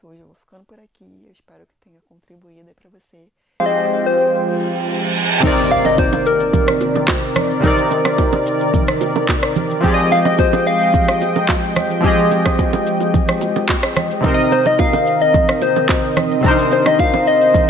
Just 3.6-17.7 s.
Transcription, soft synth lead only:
3.66 D#5
4.06 C5
5.71 F5
5.86 D#5
5.99 C5
6.27 A#4
10.12 F5
10.26 D#5
10.39 C5
10.67 F5
14.52 C5
14.67 D#5
14.80 F5
15.22 D#5
15.62 C5
16.73 C5
16.87 D#5
17.00 F5
17.28 D#5

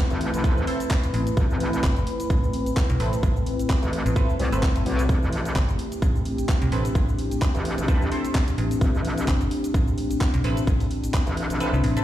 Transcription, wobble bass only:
0.11 A1
0.34 A1
1.37 A1
3.83 A1
4.39 C2
4.86 B1
5.09 A1
7.55 A1
7.78 A1
8.81 A1
11.27 A1
11.50 A1

